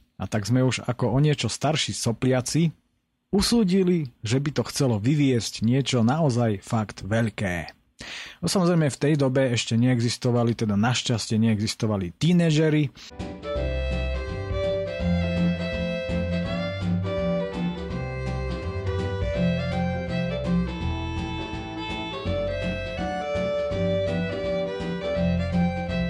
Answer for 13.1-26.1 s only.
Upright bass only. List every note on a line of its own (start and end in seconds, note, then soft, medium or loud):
13.10 13.41 D2 medium
13.55 14.13 C2 medium
14.28 14.86 G1 medium
15.00 15.58 F2 medium
15.72 16.03 E2 medium
16.09 16.39 F2 medium
16.45 17.03 G2 medium
17.17 17.75 D2 medium
17.90 18.48 C2 medium
18.63 19.21 G2 medium
19.35 19.93 F1 medium
20.08 20.66 C2 medium
20.80 21.38 E1 medium
21.53 22.11 A1 medium
22.25 22.83 F#1 loud
22.98 23.56 D2 medium
23.71 24.29 G1 medium
24.43 25.01 D2 medium
25.16 25.74 F1 medium
25.89 26.09 C2 medium